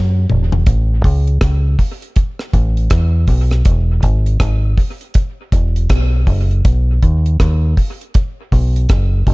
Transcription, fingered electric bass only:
0.00 0.25 F#2 medium
0.31 0.63 E1 medium
0.67 1.00 A1 medium
1.05 1.38 C#2 medium
1.42 1.75 C#2 medium
2.54 2.87 A1 loud
2.92 3.25 E2 loud
3.28 3.62 B1 loud
3.66 3.99 E1 loud
4.03 4.37 G#1 loud
4.41 4.74 G#1 medium
5.53 5.86 E1 medium
5.90 6.24 B1 loud
6.27 6.61 F#1 medium
6.65 6.99 B1 medium
7.03 7.36 D#2 loud
7.40 7.74 D#2 medium
8.53 8.86 B1 loud
8.90 9.24 F#1 loud
9.27 9.33 F#1 medium

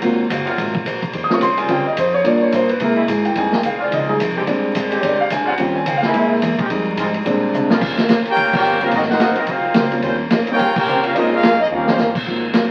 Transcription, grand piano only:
0.01 0.22 F#3 medium
0.01 0.22 A#3 soft
0.01 0.22 C4 soft
0.01 0.23 F4 medium
1.24 1.32 D#6 medium
1.29 1.47 G3 soft
1.29 1.47 C4 soft
1.29 1.47 C#4 soft
1.29 1.47 F4 medium
1.34 1.42 C#6 medium
1.42 1.58 C6 medium
1.58 1.69 G#5 loud
1.68 1.83 G3 soft
1.68 1.84 C4 soft
1.68 1.84 C#4 soft
1.68 1.84 F4 medium
1.68 1.86 G5 medium
1.87 1.97 D#5 medium
1.99 2.14 C5 medium
2.14 2.25 C#5 medium
2.24 2.67 A#3 medium
2.24 2.67 D4 medium
2.24 2.67 F4 medium
2.24 2.42 D5 medium
2.42 2.53 C#5 medium
2.55 2.70 C5 medium
2.70 2.80 B4 medium
2.80 3.00 G#3 medium
2.80 3.00 A#3 soft
2.80 3.01 E4 medium
2.80 2.92 A#4 medium
3.25 3.36 G5 medium
3.36 3.56 G3 soft
3.36 3.56 G#3 soft
3.36 3.57 D#4 medium
3.36 3.53 G#5 loud
3.54 3.64 G5 medium
3.66 3.81 F5 medium
3.81 3.92 D5 medium
3.94 4.09 D#5 medium
4.08 4.18 G3 soft
4.08 4.18 G#3 soft
4.08 4.18 D#4 medium
4.08 4.16 G#4 medium
4.47 4.89 G3 medium
4.47 4.89 G#3 medium
4.47 4.89 C4 medium
4.47 4.90 D4 medium
5.01 5.03 C#5 medium
5.06 5.20 D5 medium
5.20 5.31 F5 medium
5.32 5.48 G#5 loud
5.47 5.58 F#5 medium
5.58 5.78 G3 medium
5.58 5.78 C4 soft
5.58 5.78 C#4 medium
5.58 5.79 F4 medium
5.58 5.76 G5 medium
5.76 5.86 G#5 medium
5.88 5.96 G5 medium
5.97 6.05 F5 medium
6.02 6.04 G5 medium
6.02 6.45 G#5 medium
6.13 6.56 G#3 medium
6.13 6.56 A#3 medium
6.13 6.56 E4 medium
6.69 7.22 G3 medium
6.69 7.22 G#3 medium
6.69 7.23 D#4 medium
7.25 7.67 G3 medium
7.25 7.68 G#3 medium
7.25 7.68 C4 medium
7.25 7.68 D4 medium
8.80 8.91 F#3 medium
8.80 8.91 A#3 medium
8.80 8.91 C4 medium
8.80 8.92 D#4 medium
8.80 8.92 F4 medium
9.91 10.01 G3 medium
9.91 10.02 A#3 medium
9.91 10.02 C4 medium
9.91 10.02 C#4 medium
9.91 10.02 F4 medium
10.03 10.18 G3 medium
10.03 10.18 A#3 medium
10.03 10.19 C4 medium
10.03 10.19 C#4 medium
10.03 10.19 F4 medium
10.47 10.58 G3 medium
10.47 10.58 A#3 medium
10.47 10.58 C4 medium
10.47 10.58 C#4 medium
10.47 10.59 D#4 medium
11.15 11.30 G#3 medium
11.15 11.30 A#3 medium
11.15 11.30 C4 medium
11.15 11.31 C#4 medium
11.15 11.31 F4 medium
11.71 11.86 G3 medium
11.71 11.86 A#3 medium
11.71 11.86 C4 medium
11.71 11.86 C#4 medium
11.71 11.87 F4 medium
12.26 12.41 F#3 medium
12.26 12.42 A#3 medium
12.26 12.42 C4 medium
12.26 12.42 D#4 medium
12.26 12.42 F4 medium

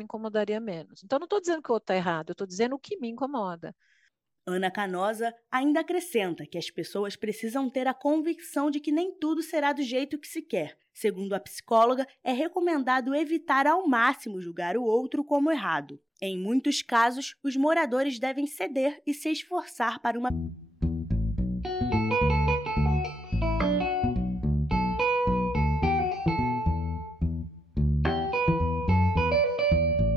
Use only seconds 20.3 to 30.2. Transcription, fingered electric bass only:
20.30 20.45 E2 medium
20.82 21.01 E2 loud
21.10 21.29 A1 medium
21.38 21.57 B1 medium
21.81 21.89 B2 medium
21.93 22.12 A2 medium
22.21 22.51 D2 medium
22.77 22.95 D2 medium
23.32 23.60 A1 medium
23.60 23.79 B1 medium
24.03 24.12 B2 medium
24.16 24.34 B1 medium
24.43 24.62 D2 medium
24.72 24.90 B1 loud
25.27 25.46 B1 loud
25.55 25.74 D2 medium
25.82 26.01 E2 medium
26.26 26.34 E3 medium
26.38 26.57 B2 medium
26.66 26.95 E2 medium
27.21 27.40 E2 medium
27.77 28.05 D2 medium
28.05 28.24 E2 medium
28.48 28.56 E3 loud
28.60 28.79 E2 medium
28.88 29.06 F#2 loud
29.15 29.34 E2 medium
29.71 29.90 E2 loud
29.99 30.17 A1 loud

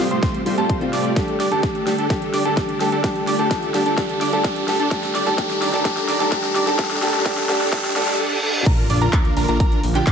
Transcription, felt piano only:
0.45 0.78 G3 medium
0.45 0.78 A3 medium
0.45 0.79 C4 medium
0.45 0.79 F4 loud
0.81 1.13 G3 loud
0.81 1.14 A3 medium
0.81 1.14 C4 medium
0.81 1.14 F4 loud
1.16 1.48 G3 medium
1.16 1.49 A3 medium
1.16 1.49 D4 medium
1.16 1.49 G4 loud
1.51 1.84 G3 medium
1.51 1.84 A3 medium
1.51 1.84 D4 medium
1.51 1.84 G4 medium
1.86 1.92 G3 medium
1.86 1.92 A3 medium
1.86 1.93 D4 medium
1.86 1.93 G4 loud
2.10 2.42 G3 medium
2.10 2.42 A3 medium
2.10 2.43 D4 medium
2.10 2.43 G4 loud
2.45 2.78 G3 medium
2.45 2.78 A3 medium
2.45 2.78 D4 medium
2.45 2.78 G4 medium
2.80 2.86 G3 medium
2.80 2.86 A3 medium
2.80 2.86 D4 medium
2.80 2.87 G4 loud
3.03 3.36 G3 loud
3.03 3.36 A3 medium
3.03 3.36 D4 medium
3.03 3.37 G4 loud
3.39 3.71 G3 medium
3.39 3.71 A3 medium
3.39 3.72 D4 medium
3.39 3.72 G4 medium
3.74 3.80 G3 loud
3.74 3.80 A3 medium
3.74 3.80 D4 medium
3.74 3.80 G4 loud
3.97 4.30 G3 medium
3.97 4.30 A3 medium
3.97 4.30 D4 medium
3.97 4.30 G4 loud
4.32 4.65 G3 medium
4.32 4.65 A3 medium
4.32 4.65 D4 medium
4.32 4.65 G4 medium
4.67 4.73 G3 medium
4.67 4.74 A3 medium
4.67 4.74 D4 medium
4.67 4.74 G4 loud
4.91 5.23 G3 loud
4.91 5.24 A3 medium
4.91 5.24 D4 medium
4.91 5.24 G4 loud
5.26 5.36 G3 medium
5.26 5.36 A3 medium
5.26 5.36 D4 medium
5.26 5.37 G4 medium
5.38 5.70 G3 medium
5.38 5.70 A3 medium
5.38 5.71 D4 medium
5.38 5.71 G4 loud
5.73 5.83 G3 medium
5.73 5.83 A3 medium
5.73 5.83 D4 medium
5.73 5.84 G4 medium
5.84 6.17 G3 loud
5.84 6.17 A3 medium
5.84 6.18 D4 medium
5.84 6.18 G4 loud
6.20 6.30 G3 medium
6.20 6.30 A3 medium
6.20 6.30 D4 medium
6.20 6.30 G4 medium
6.31 6.64 G3 loud
6.31 6.64 A3 medium
6.31 6.64 D4 medium
6.31 6.65 G4 loud
6.66 6.77 G3 medium
6.66 6.77 A3 medium
6.66 6.77 D4 medium
6.66 6.77 G4 medium
6.78 7.00 G3 loud
6.78 7.00 A3 loud
6.78 7.01 D4 loud
6.78 7.01 G4 loud
7.02 7.24 G3 loud
7.02 7.24 A3 medium
7.02 7.24 D4 medium
7.02 7.24 G4 loud
7.25 7.47 G3 loud
7.25 7.47 A3 medium
7.25 7.47 D4 medium
7.25 7.48 G4 loud
7.49 7.70 G3 loud
7.49 7.71 A3 loud
7.49 7.71 D4 medium
7.49 7.71 G4 loud
7.72 7.94 G3 loud
7.72 7.94 A3 loud
7.72 7.94 D4 medium
7.72 7.94 G4 loud
7.96 8.17 G3 loud
7.96 8.18 A3 loud
7.96 8.18 D4 medium
7.96 8.18 G4 loud

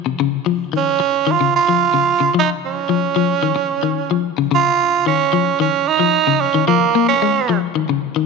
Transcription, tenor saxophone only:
0.77 1.33 C#4 medium
1.31 1.55 F4 medium
1.56 2.32 F4 medium
2.39 2.50 D#4 medium
2.66 4.22 C#4 medium
4.55 5.03 F4 loud
5.07 5.56 C#4 medium
5.61 5.89 C#4 medium
5.88 6.42 D#4 loud
6.41 6.66 C#4 medium
6.67 7.05 A#3 medium
7.08 7.58 C#4 medium

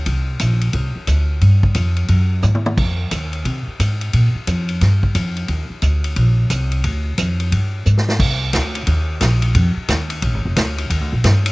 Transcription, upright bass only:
0.06 0.39 C2 medium
0.40 0.73 A#1 medium
0.73 0.94 C2 medium
0.96 muted upright bass stroke soft
1.07 1.41 D2 medium
1.41 1.74 G2 medium
1.75 2.08 F2 medium
2.09 2.42 F#2 medium
2.43 2.76 G#2 medium
2.77 3.10 F2 medium
3.11 3.44 D#2 medium
3.45 3.66 C3 medium
3.67 muted upright bass stroke soft
3.80 4.12 G#2 medium
4.14 4.34 A#2 medium
4.35 muted upright bass stroke soft
4.47 4.80 F2 medium
4.81 5.14 G2 medium
5.15 5.48 F2 medium
5.49 5.69 D#2 medium
5.70 muted upright bass stroke soft
5.82 6.16 D2 medium
6.16 6.49 A#1 medium
6.50 6.83 C2 medium
6.84 7.17 D2 medium
7.18 7.51 F2 medium
7.52 7.85 G2 medium
7.86 8.19 G#2 medium
8.19 8.52 C2 medium
8.53 8.86 D2 medium
8.87 9.20 D#2 medium
9.21 9.54 A#1 medium
9.55 9.75 F2 medium
9.76 muted upright bass stroke soft
9.89 10.22 D#2 medium
10.22 10.34 A#1 medium
10.34 10.45 G#1 medium
10.45 10.56 F1 medium
10.56 10.89 D2 medium
10.90 11.01 D#2 medium
11.01 11.12 D2 medium
11.13 11.23 A#1 medium
11.24 11.52 G2 loud

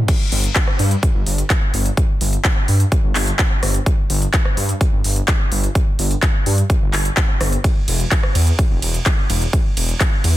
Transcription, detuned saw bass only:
0.32 0.48 G1 loud
0.79 0.95 G2 medium
1.15 1.23 G1 loud
1.27 1.43 G1 medium
1.74 1.90 G1 loud
2.21 2.37 G1 loud
2.68 2.84 G2 medium
3.04 3.12 G1 loud
3.15 3.32 G1 medium
3.63 3.79 G1 loud
4.10 4.26 G1 loud
4.57 4.73 G2 medium
4.93 5.01 G1 loud
5.04 5.21 G1 medium
5.52 5.68 G1 loud
5.99 6.15 G1 loud
6.46 6.62 G2 medium
6.82 6.90 G1 loud
6.93 7.10 G1 medium
7.41 7.57 G1 medium
7.88 8.04 E1 loud
8.35 8.51 E2 medium
8.71 8.79 E1 loud
8.82 8.99 E1 medium
9.30 9.46 E1 loud
9.77 9.93 E1 loud
10.24 10.36 E2 medium

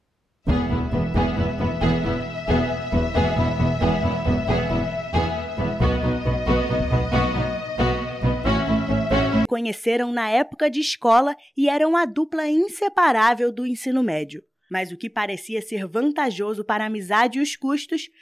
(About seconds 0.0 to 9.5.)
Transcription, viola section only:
0.49 0.69 B3 soft
0.72 0.80 B3 soft
0.94 1.02 B3 soft
1.15 1.36 B3 soft
1.37 1.45 B3 soft
1.60 1.68 B3 soft
1.82 2.02 B3 soft
2.04 2.12 B3 soft
2.48 2.69 B3 soft
2.92 3.00 B3 soft
3.15 3.35 B3 soft
3.36 3.44 B3 soft
3.59 3.67 B3 soft
3.81 4.02 B3 soft
4.04 4.12 B3 soft
4.26 4.34 B3 soft
4.49 4.69 B3 soft
4.72 4.80 B3 soft
5.15 5.36 B3 soft
5.59 5.67 B3 soft
5.81 6.02 B3 medium
6.04 6.12 B3 soft
6.26 6.34 B3 soft
6.47 6.68 B3 soft
6.69 6.77 B3 soft
6.92 7.00 B3 soft
7.13 7.33 B3 soft
7.34 7.42 B3 soft
7.78 7.99 B3 medium
8.23 8.31 B3 soft
8.45 8.65 C#4 medium
8.67 8.75 C#4 soft
8.88 8.96 C#4 soft
9.11 9.31 C#4 medium
9.33 9.41 C#4 soft

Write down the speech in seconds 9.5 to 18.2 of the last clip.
conheceram na época de escola e eram a dupla inseparável do ensino médio. Mas o que parecia ser vantajoso para a amizade e os custos